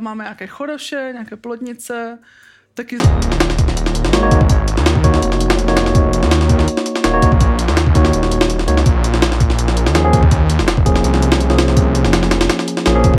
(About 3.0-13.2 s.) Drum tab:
HH |x-x-x-x-x-x-x-x-|x-x-x-x-x-x-x-x-|x-x-x-x-x-x-x-x-|x-x-x-x-x-x-x-x-|
SD |---ooo-o-o-oo---|---oo--o-o-o-ooo|---ooo-o-o-oo---|---oo--o-o-o-o-o|
BD |o-----o-------oo|o----oo---------|o-----o-------oo|o----oo---------|

HH |x-x-x-x-x-x-x-x-|x-x-x-x-x-x-x-x-|x-x-x-xxx-x-x-x-|
SD |---ooo-o-o-oo---|---oo--o-o-o-ooo|---ooooooo-oo---|
BD |o-----o-------oo|o----oo---------|o-------------oo|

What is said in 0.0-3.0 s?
máme nějaké choroše, nějaké plodnice, taky